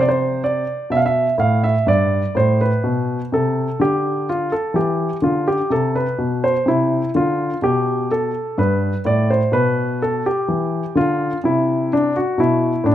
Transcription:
grand piano
Already playing: C3
0.01 D5
0.09 C5
0.44 D5
0.90 B2 E5
0.97 F5
1.06 E5
1.38 A2 F5
1.64 E5
1.87 G2 D5
2.35 A2 C5
2.61 B4
2.84 B2
3.32 C3 A4
3.80 D3 G4
4.29 F4
4.52 A4
4.74 E3 G4
5.22 D3 F4
5.48 G4
5.70 C3 A4
5.95 B4
6.19 B2
6.44 C5
6.66 C3 E4
7.15 D3 F4
7.62 B2 G4
8.11 A4
8.58 G2 B4
9.05 A2 D5
9.30 C5
9.52 B2 B4
10.02 A4
10.26 G4
10.48 E3
10.95 D3 F4
11.44 C3 E4
11.93 D4
12.16 F#4
12.38 B2 E4
12.84 A2 D4

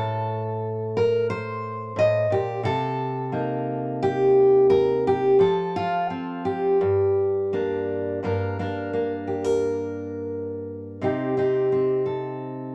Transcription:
steel-string acoustic guitar
Already playing: A2 A4
0.97 A#4
1.30 C5
1.96 A2 D#5
2.30 A#2 G4
2.63 C3 A4
3.32 A#3 D#4
4.03 G4
4.70 A#4
5.07 G4
5.39 F3 A4
5.76 F4
6.10 C4
6.45 G4
6.81 G2
7.53 A#3 D4
8.23 G2 A#3 D4 A#4
8.59 A#3 D4 A#4
8.93 A#3
9.27 G4
9.44 A#4
11.01 C3 C4 D#4 G4
11.37 C4 D#4 G4
11.72 C4
12.06 A4

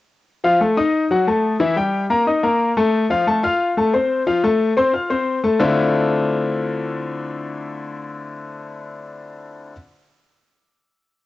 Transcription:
grand piano
0.44 F3 F4 F5
0.61 A3 A4 A5
0.77 D#4 D#5 D#6
1.11 F#3 F#4 F#5
1.27 A3 A4 A5
1.60 E3 E4 E5
1.76 G3 G4 G5
2.10 A#3 A#4 A#5
2.27 D#4 D#5 D#6
2.43 A#3 A#4 A#5
2.77 A3 A4 A5
3.10 F3 F4 F5
3.27 A3 A4 A5
3.43 F4 F5 F6
3.77 A3 A4 A5
3.93 C4 C5 C6
4.26 F3 F4 F5
4.43 A3 A4 A5
4.77 C4 C5 C6
4.93 F4 F5 F6
5.10 C4 C5 C6
5.44 A3 A4 A5
5.59 D3 A3 C4 D4 E4 F4

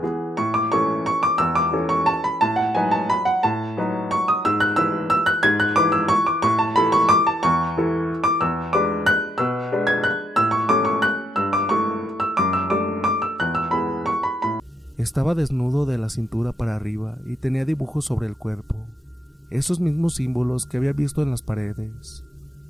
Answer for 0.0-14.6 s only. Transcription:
upright piano
0.03 E3 B3 G#4
0.37 A2 C#6
0.54 D6
0.72 E3 C#4 A4 C#6
1.06 C#6
1.23 D6
1.38 E2 E6
1.55 D6
1.73 E3 C#4 A4
1.89 C#6
2.06 A5
2.24 B5
2.41 A2 A5
2.56 F#5
2.75 F#3 D#4 B4 G#5
2.91 A5
3.10 B5
3.25 F#5
3.43 A2 A5
3.77 F#3 D#4 B4
4.11 C#6
4.28 D#6
4.45 G#2 E6
4.60 F#6
4.76 E3 E4 B4 E6
5.10 E6
5.26 F#6
5.43 G#2 G#6
5.60 F#6
5.76 E3 E4 B4 D6
5.92 E6
6.08 C#6
6.27 D6
6.42 A2 C#6
6.59 A5
6.76 E3 E4 A4 B5
6.92 C#6
7.09 D6
7.27 A5
7.43 E2 C#6
7.77 E3 E4 A4
8.24 D6
8.41 E2 E6
8.73 G#3 D4 B4 D6
9.06 F#6
9.38 B2 E6
9.72 G#3 D4 B4
9.87 G#6
10.04 F#6
10.36 A2 E6
10.51 C#6
10.69 A3 C#4 A4 D6
10.85 C#6
11.02 F#6
11.36 G2 E6
11.53 D6
11.69 A3 E4 A4 C#6
12.20 E6
12.37 F#2 D6
12.53 E6
12.70 A3 D4 A4 D6
13.04 D6
13.22 E6
13.40 E2 F#6
13.55 E6
13.71 B3 E4 G#4 B5
14.06 C#6
14.23 B5
14.42 A2 B5

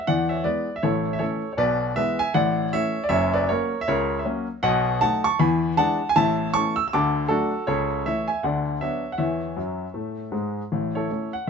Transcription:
grand piano
0.07 E2 E3 D5 F#5
0.29 C#5 E5
0.44 E3 G#3 B3 B4 D5
0.76 E5
0.83 A1 A2 A4 C#5
1.13 E5
1.19 E3 A3 C#4 A4 C#5
1.53 C#5
1.57 B1 B2 B4 D5
1.96 E3 G#3 B3 B4 E5
2.19 E5 G#5
2.34 A1 A2 D5 F#5
2.73 E3 A3 C#4 C#5 E5
3.04 D5
3.09 F#1 F#2 C#5 E5
3.33 B4 D5
3.49 F#3 A#3 C#4 A#4 C#5
3.81 E5
3.88 C#2 C#3 A#4 C#5
4.19 E5
4.25 F#3 A#3 C#4
4.63 B1 B2 D#5 F#5
5.01 F#3 A3 D#4 F#5 A5
5.24 A5 C#6
5.39 E2 E3 G#5 B5
5.77 E3 G#3 D4 F#5 A5
6.09 G#5
6.16 A1 A2 E5 A5
6.54 E3 A3 C#4 A5 C#6
6.76 E6
6.88 E6
6.93 D2 D3 A5 D6
7.28 F#3 A3 D4 F#4 A4
7.67 C#2 C#3 A4 C#5
8.06 E3 A3 E4 C#5 E5
8.28 E5 G#5
8.43 D2 D3 D5 F#5
8.81 F#3 B3 D4 C#5 E5
9.12 F#5
9.18 E2 E3 C#5 E5
9.56 F#2 F#3
9.94 A2 A3
10.32 G#2 G#3
10.72 A1 A2
10.95 E4 A4 C#5
11.11 A3 C#4 E4
11.33 F#5

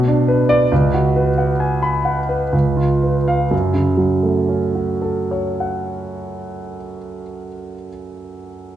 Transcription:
grand piano
Already playing: B2
0.08 D4
0.28 B4
0.49 D5
0.72 C#2
0.94 F#4
1.16 B4
1.38 F#5
1.60 G#5
1.82 B5
2.05 F#5
2.29 B4
2.52 C#2
2.77 F4
3.03 B4
3.28 F5
3.51 F#2
3.74 C#3
3.97 F#3
4.23 A3
4.49 C#4
4.75 F#4
5.02 A4
5.31 C#5
5.60 F#5

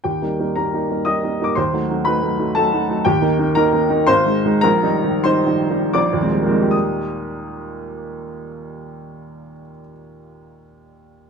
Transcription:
grand piano
0.04 D#2 G4 G5
0.22 G3 A#3 D#4
0.39 G3 A#3 D#4
0.56 G3 A#3 D#4 A#4 A#5
0.73 G3 A#3 D#4
0.90 G3 A#3 D#4
1.05 G3 A#3 D#4 D#5 D#6
1.23 G3 A#3 D#4
1.40 G3 A#3 D#4 D6
1.55 D#2 C5 C6
1.73 F#3 A3 D#4
1.90 F#3 A3 D#4
2.05 F#3 A3 D#4 B4 B5
2.22 F#3 A3 D#4
2.39 F#3 A3 D#4
2.55 F#3 A3 D#4 A4 A5
2.73 F#3 A3 D#4
2.89 F#3 A3 D#4
3.05 D#2 G4 G5
3.21 D#3 A#3 D#4
3.39 D#3 A#3 D#4
3.55 D#3 A#3 D#4 A#4 A#5
3.73 D#3 A#3 D#4
3.89 D#3 A#3 D#4
4.07 G#1 C5 C6
4.26 D#3 G#3 D#4
4.45 D#3 G#3 D#4
4.61 A#1 A#4 A#5
4.83 D#3 G3 D#4
5.03 D#3 G3 D#4
5.24 D#3 G3 D#4 C5 C6
5.46 D#3 G3 D#4
5.70 D#3 G3 D#4
5.93 A#1 D5 D6
6.13 D#2
6.21 A#2 F3 G#3 C4
6.33 G3
6.42 F3 A#3
6.46 G#3 C4
6.52 D#4
6.62 G4
6.71 D#6

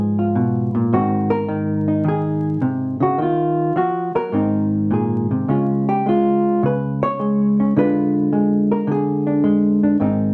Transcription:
hollow-body jazz guitar
Already playing: G#2 F3 B3 F4 G#4
0.19 F4
0.35 B2
0.75 A#2
0.93 G#2 D#3 C4 F#4
1.30 A#4
1.48 D#3
1.88 D#4
2.04 D#3 G#4
2.62 C3
3.00 C#3 F#4
3.18 D#3 F4
3.76 F3 F#4
4.15 F#3 A#4
4.32 G#2 D#3 C4 D#4
4.91 A#2 G#4
5.31 C3
5.48 C#3 G#3 C#4 F4
5.89 G4
6.06 G#3 F4
6.63 C#3 B4
7.03 C#5
7.19 G#3
7.60 C#4
7.76 D3 G#3 D4 F4 B4
8.33 G#3
8.72 A#4
8.87 D3
8.92 G#4
9.27 D4
9.44 G#3
9.83 D4
10.00 G#2 D#3 C4 D#4

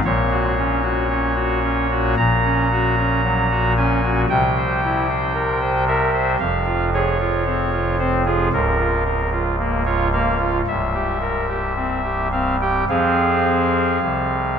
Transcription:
pipe organ
0.04 A#1 A#2 C#5
0.31 F#4
0.58 C#4
0.83 F#4
1.10 C#4
1.35 F#4
1.62 C#4
1.91 F#4
2.17 A#1 A#2 A#5
2.44 C#4
2.72 F#4
2.97 C#4
3.24 F#3
3.50 F#4
3.77 C#4 G#5
4.03 F#4
4.29 C2 C3 G5
4.57 C5
4.83 E4
5.09 C5
5.35 A#4
5.61 C5
5.88 A#4 E5
6.14 C5
6.39 F1 F2 F5
6.66 F4
6.94 G#4 C#5
7.20 F4
7.45 C4
7.72 F4
7.99 C4 C5
8.26 F4 G#4
8.53 C#1 C#2 A#4
8.80 F4
9.06 A#4
9.32 F4
9.59 A#3
9.85 F4 C#5
10.13 A#3 F5
10.39 F4
10.67 C1 C2 E5
10.94 G4
11.21 A#4
11.48 G4
11.76 C4
12.04 G4
12.32 C4 F5
12.61 G4 G5
12.89 F2 F3 C4 G#4 F5
14.02 C2 C3

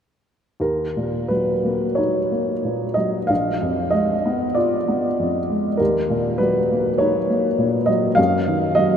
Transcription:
upright piano
0.60 D#2 A#4
0.97 A#2
1.28 F#3 B4
1.64 A#3
1.95 D#4 C#5
2.32 A#3
2.65 A#2
2.94 F#3 D#5
3.27 A#1 F5
3.62 F2
3.90 G#3 D#5
4.26 B3
4.55 F4 D5
4.88 B3
5.19 F2
5.50 G#3
5.77 D#2 A#4
6.10 A#2
6.38 F#3 B4
6.71 A#3
6.98 D#4 C#5
7.30 A#3
7.58 A#2
7.86 F#3 D#5
8.15 F#2 F5
8.47 D#3
8.75 F#3 D#5

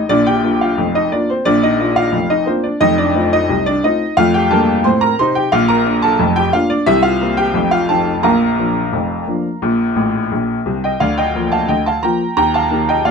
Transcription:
upright piano
0.09 A#1 A#2 D4 D5
0.27 G4 G5
0.44 A#3 D4 F4
0.61 F4 F5
0.78 F1 F2
0.95 D#4 D#5
1.12 A#3 D4 F4 D5
1.30 C4 C5
1.45 A#1 A#2 D4 D5
1.63 D#4 D#5
1.80 A#3 D4 F4
1.96 F4 F5
2.12 F1 F2
2.30 D#4 D#5
2.46 A#3 C4 D4 F4 C5
2.64 D4 D5
2.81 F1 F2 D#4 D#5
2.98 D4 D5
3.14 A3 C4 F4
3.33 D#4 D#5
3.49 C2 C3
3.66 D4 D5
3.84 A3 C4 D#4 F4 D#5
4.17 F2 A3 F4 F5
4.34 G4 G5
4.51 G2 A#3 A4 A5
4.84 A2 C4 C5 C6
5.01 A#4 A#5
5.19 C3 D#4 C5 C6
5.35 G4 G5
5.52 A#1 A#2 F4 F5
5.68 A#4 A#5
5.85 A#3 D4
6.02 A4 A5
6.19 F1 F2
6.36 G4 G5
6.53 A#3 D4 F4 F5
6.70 D4 D5
6.86 C2 C3 E4 E5
7.03 F4 F5
7.21 G3 A#3 C4
7.37 G4 G5
7.54 F1 F2
7.71 F4 F5
7.89 F3 C4 D#4 A4 A5
8.23 A#1 A#2 A#4 F5 A#5
8.58 F3 A#3 D4
8.93 F1 F2
9.27 F3 A#3 D4
9.62 A#1 A#2
9.96 A1 A2
10.32 A#1 A#2
10.66 C2 C3
10.84 D#5 G5
11.00 D2 D5 F5
11.18 D#5 G5
11.35 F3 A#3 F4
11.52 F5 A5
11.69 D2 D#5 G5
11.86 F5 A5
12.03 F3 A#3 F4 G5 A#5
12.37 D#2 G5 A#5
12.54 F5 A5
12.71 D#3 A#3 G4
12.89 D#5 G5
13.05 A#2 D5 F5

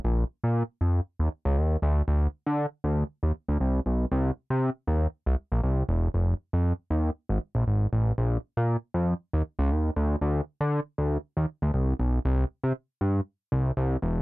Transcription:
analog synth bass
0.05 A#1
0.44 A#2
0.81 F2
1.19 D#2
1.45 C#2
1.57 D#2
1.82 D2
2.08 D2
2.46 D3
2.84 D2
3.23 D#2
3.48 D2
3.60 C2
3.86 B1
4.12 C2
4.50 C3
4.87 D#2
5.26 C2
5.52 A#1
5.64 C2
5.89 E1
6.14 F1
6.53 F2
6.90 D#2
7.29 G#1
7.55 A#1
7.67 G#1
7.93 A1
8.18 A#1
8.57 A#2
8.94 F2
9.33 D#2
9.59 C#2
9.71 D#2
9.96 D2
10.21 D2
10.61 D3
10.98 D2
11.37 D#2
11.62 D2
11.74 C2
12.00 B1
12.25 C2
12.64 C3
13.01 G2
13.52 C2
13.77 C2
14.02 E1

